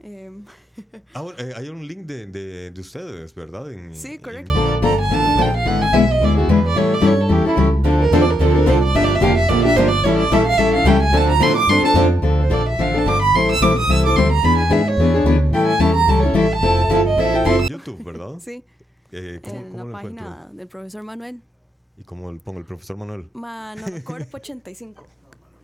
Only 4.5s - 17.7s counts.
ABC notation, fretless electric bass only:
X:1
M:4/4
L:1/8
Q:"Swing" 1/4=219
K:Dm
V:1 name="Fretless electric bass" clef=bass
B,,,2 G,,,2 A,,,2 B,,,2 | ^G,,,2 =B,,,2 D,,2 E,,2 | A,,2 G,,2 E,, z ^C,,2 | D,,2 E,,2 D,,2 C,,2 |
G,,,2 F,,,2 B,,,2 G,,,2 | A,,,2 B,,,2 A,,,2 ^C,,2 | D,,2 A,,2 G,, z F,,2 | D,,2 B,,,2 A,,,2 G,,,2 |
A,,,2 B,,,2 C,,2 D,,2 | E,,2 ^G,,2 E,,2 D,,2 | A,,2 E,,2 ^C,,2 A,,,2 | F,,,2 G,,,2 A,,,2 ^F,,,2 |]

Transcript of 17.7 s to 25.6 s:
YouTube, ¿verdad? sí. Eh, ¿Cómo, En cómo la página encuentro? del profesor Manuel. ¿Y cómo le pongo el profesor Manuel? Manolo Corp 85.